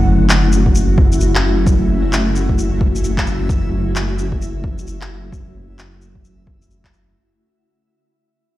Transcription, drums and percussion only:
0.29 clap, shaker
0.52 shaker
0.66 kick
0.75 shaker
0.98 kick
1.12 shaker
1.21 shaker
1.35 clap
1.67 kick, shaker
2.13 clap, shaker
2.36 shaker
2.49 kick
2.58 shaker
2.81 kick
2.96 shaker
3.04 shaker
3.18 kick, clap
3.27 shaker
3.49 kick, shaker
3.96 clap, shaker
4.19 shaker
4.32 kick
4.42 shaker
4.64 kick
4.79 shaker
4.87 shaker
5.01 clap
5.32 kick, shaker
5.79 clap, shaker
6.02 shaker
6.15 kick
6.25 shaker
6.47 kick
6.62 shaker
6.71 shaker
6.84 kick, clap
6.93 shaker

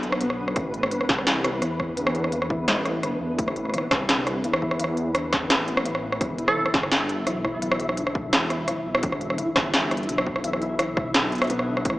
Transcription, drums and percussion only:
0.03 closed hi-hat
0.12 cross-stick
0.21 closed hi-hat
0.30 cross-stick
0.48 cross-stick
0.56 kick, cross-stick, closed hi-hat
0.74 closed hi-hat
0.83 cross-stick
0.91 closed hi-hat
1.01 cross-stick
1.09 kick, snare
1.18 cross-stick
1.27 snare, closed hi-hat
1.44 cross-stick, closed hi-hat
1.62 cross-stick, closed hi-hat
1.80 kick, cross-stick
1.97 closed hi-hat
2.07 cross-stick
2.15 closed hi-hat
2.24 cross-stick
2.32 closed hi-hat
2.42 cross-stick
2.50 kick
2.68 cross-stick, snare, closed hi-hat
2.85 cross-stick, closed hi-hat
3.03 cross-stick, closed hi-hat
3.39 kick, closed hi-hat
3.48 cross-stick
3.56 closed hi-hat
3.65 cross-stick
3.69 cross-stick
3.74 cross-stick, closed hi-hat
3.78 cross-stick
3.91 kick, cross-stick, snare
4.09 cross-stick, snare, closed hi-hat
4.27 cross-stick, closed hi-hat
4.44 closed hi-hat
4.53 cross-stick
4.62 kick
4.71 cross-stick
4.80 closed hi-hat
4.84 cross-stick
4.97 closed hi-hat
5.15 cross-stick, closed hi-hat
5.33 kick, cross-stick, snare, closed hi-hat
5.50 cross-stick, snare, closed hi-hat
5.68 closed hi-hat
5.77 cross-stick
5.85 closed hi-hat
5.95 cross-stick
6.12 cross-stick
6.21 kick, cross-stick, closed hi-hat
6.38 closed hi-hat
6.48 cross-stick
6.66 cross-stick
6.74 kick, snare
6.83 cross-stick
6.92 snare, closed hi-hat
7.09 closed hi-hat
7.27 cross-stick, closed hi-hat
7.45 kick, cross-stick
7.62 closed hi-hat
7.72 cross-stick
7.80 closed hi-hat
7.89 cross-stick
7.97 closed hi-hat
8.07 cross-stick
8.15 kick
8.33 cross-stick, snare, closed hi-hat
8.50 cross-stick, closed hi-hat
8.68 cross-stick, closed hi-hat
8.95 cross-stick
9.03 kick, closed hi-hat
9.12 cross-stick
9.21 closed hi-hat
9.30 cross-stick
9.38 closed hi-hat
9.56 kick, cross-stick, snare
9.74 cross-stick, snare, closed hi-hat
9.91 cross-stick, closed hi-hat
9.97 closed hi-hat
10.03 closed hi-hat
10.09 closed hi-hat
10.18 cross-stick
10.27 kick
10.36 cross-stick
10.44 closed hi-hat
10.53 cross-stick
10.62 closed hi-hat
10.79 cross-stick, closed hi-hat
10.97 kick, cross-stick
11.14 cross-stick, snare, closed hi-hat
11.32 closed hi-hat
11.35 closed hi-hat
11.38 cross-stick, closed hi-hat
11.42 closed hi-hat
11.44 closed hi-hat
11.47 closed hi-hat
11.50 closed hi-hat
11.59 cross-stick
11.77 cross-stick
11.85 kick, closed hi-hat
11.90 cross-stick

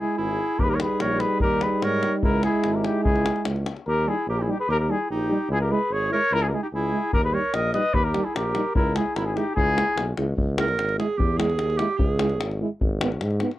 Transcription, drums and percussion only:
0.59 davul low
0.80 davul high
1.00 davul high
1.20 davul high
1.40 davul low
1.61 davul high
1.82 davul high
2.03 davul high
2.23 davul low
2.43 davul high
2.64 davul high
2.84 davul high
3.05 davul low
3.16 davul high
3.26 davul high
3.36 davul high
3.45 davul high
3.56 davul high
3.66 davul high
3.77 davul high
7.13 davul low
7.54 davul high
7.74 davul high
7.94 davul low
8.14 davul high
8.36 davul high
8.55 davul high
8.75 davul low
8.96 davul high
9.16 davul high
9.37 davul high
9.57 davul low
9.78 davul high
9.98 davul high
10.17 davul high
10.38 davul low
10.58 davul high
10.68 davul high
10.79 davul high
10.89 davul high
11.00 davul high
11.20 davul low
11.40 davul high
11.50 davul high
11.59 davul high
11.70 davul high
11.79 davul high
11.99 davul low
12.19 davul high
12.29 davul high
12.41 davul high
12.51 davul high
12.81 davul low
13.01 davul high
13.12 davul high
13.21 davul high
13.31 davul high
13.40 davul high
13.51 davul high

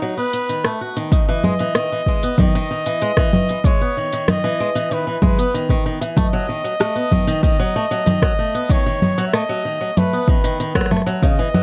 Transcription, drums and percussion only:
0.33 open hi-hat, cabasa
0.49 open hi-hat, cabasa
0.65 cross-stick
0.81 cabasa
0.97 open hi-hat, cabasa
1.12 kick, open hi-hat, cabasa
1.29 cabasa
1.44 low conga, cabasa
1.59 open hi-hat, cabasa
1.75 cross-stick, open hi-hat, cabasa
2.06 kick, cabasa
2.23 open hi-hat, cabasa
2.38 kick, open hi-hat, low conga, cabasa
2.70 cabasa
2.86 open hi-hat, cabasa
3.01 open hi-hat, cabasa
3.17 kick, cross-stick
3.33 low conga, cabasa
3.49 open hi-hat, cabasa
3.64 kick, open hi-hat, cabasa
3.81 cabasa
3.97 cabasa
4.13 open hi-hat, cabasa
4.28 cross-stick, open hi-hat, low conga, cabasa
4.60 cabasa
4.76 open hi-hat, cabasa
4.91 open hi-hat, cabasa
5.22 kick, low conga, cabasa
5.39 open hi-hat, cabasa
5.55 open hi-hat, cabasa
5.69 kick
5.86 cabasa
6.02 open hi-hat, cabasa
6.17 kick, open hi-hat, low conga, cabasa
6.34 cabasa
6.49 cabasa
6.65 open hi-hat, cabasa
6.81 cross-stick, open hi-hat, cabasa
7.11 kick, low conga, cabasa
7.28 open hi-hat, cabasa
7.43 kick, open hi-hat, cabasa
7.75 cabasa
7.91 open hi-hat, cabasa
7.94 cabasa
7.96 cabasa
7.98 cabasa
8.01 cabasa
8.03 cabasa
8.05 open hi-hat, low conga, cabasa
8.07 cabasa
8.22 kick, cross-stick
8.39 cabasa
8.55 open hi-hat, cabasa
8.69 kick, open hi-hat, cabasa
8.86 cabasa
9.02 low conga, cabasa
9.18 open hi-hat, cabasa
9.33 cross-stick, open hi-hat, cabasa
9.66 cabasa
9.81 open hi-hat, cabasa
9.97 open hi-hat, low conga, cabasa
10.28 kick, cabasa
10.45 open hi-hat, cabasa
10.60 open hi-hat, cabasa
10.75 kick, cross-stick
10.81 cross-stick
10.86 cross-stick
10.91 cross-stick, low conga, cabasa
10.97 cross-stick
11.02 cross-stick
11.07 open hi-hat, cabasa
11.22 kick, open hi-hat, cabasa
11.39 cabasa
11.54 low conga, cabasa

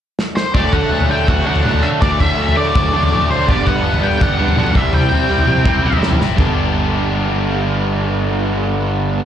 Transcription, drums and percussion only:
0.19 snare
0.37 snare
0.54 kick, floor tom
0.73 kick, floor tom
1.00 floor tom
1.28 kick, floor tom
1.56 floor tom
1.65 mid tom
1.74 floor tom
2.02 kick, floor tom
2.20 kick, floor tom
2.49 floor tom
2.75 kick, floor tom
3.03 floor tom
3.13 mid tom
3.22 floor tom
3.49 kick, floor tom
3.67 kick, floor tom
3.94 floor tom
4.21 kick, floor tom
4.48 floor tom
4.57 mid tom
4.66 floor tom
4.75 kick
4.93 floor tom
5.11 floor tom
5.39 floor tom
5.48 mid tom
5.65 kick, floor tom
5.93 floor tom
6.02 snare, mid tom
6.11 floor tom, mid tom
6.21 snare
6.38 kick, floor tom

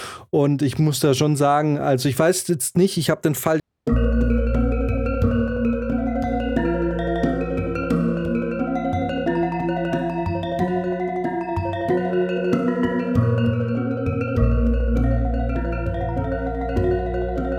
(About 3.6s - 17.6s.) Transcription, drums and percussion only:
3.87 kendang high
4.04 kendang slap
4.21 kendang high
4.38 kendang slap
4.54 kendang high
4.71 kendang slap
4.89 kendang low
5.05 kendang slap
5.22 kendang low
5.73 kendang slap
5.90 kendang high
6.06 kendang slap
6.22 kendang low
6.40 kendang slap
6.56 kendang high
6.74 kendang slap
7.07 kendang slap
7.23 kendang high
7.41 kendang slap
7.58 kendang high, kendang low
7.75 kendang slap
7.90 kendang high, kendang low
8.25 kendang low
8.42 kendang slap
8.75 kendang slap
8.93 kendang low
9.10 kendang slap
9.27 kendang high
9.44 kendang slap
9.60 kendang high
9.77 kendang slap
9.93 kendang high
10.10 kendang slap
10.26 kendang low
10.43 kendang slap
10.59 kendang low
11.08 kendang slap
11.24 kendang high
11.40 kendang slap
11.57 kendang low
11.88 kendang high
12.05 kendang slap
12.37 kendang slap
12.53 kendang high
12.69 kendang slap
12.84 kendang high, kendang low
12.99 kendang slap
13.15 kendang high, kendang low
13.46 kendang low
13.61 kendang slap
13.91 kendang slap
14.06 kendang low
14.22 kendang slap
14.36 kendang high, kendang low
14.52 kendang slap
14.67 kendang high
14.97 kendang slap, kendang high
15.27 kendang slap
15.56 kendang high
15.86 kendang slap, kendang low
16.01 kendang slap
16.17 kendang slap, kendang low
16.47 kendang slap
16.62 kendang slap
16.77 kendang high, kendang low
16.92 kendang slap
17.38 kendang slap, kendang high

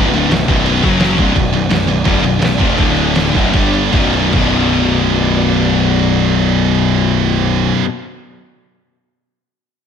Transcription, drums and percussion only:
0.14 crash
0.31 snare, crash
0.48 kick, crash
0.66 crash
0.83 kick, crash
1.00 snare, crash
1.18 kick, crash
1.36 kick, crash
1.54 crash
1.70 snare, crash
1.88 crash
2.05 kick, crash
2.24 crash
2.42 snare, crash
2.60 kick, crash
2.78 kick, crash
2.97 crash
3.15 snare, crash
3.35 kick, crash
3.53 kick, crash
3.73 crash
3.93 kick, crash
4.13 crash
4.33 kick, crash

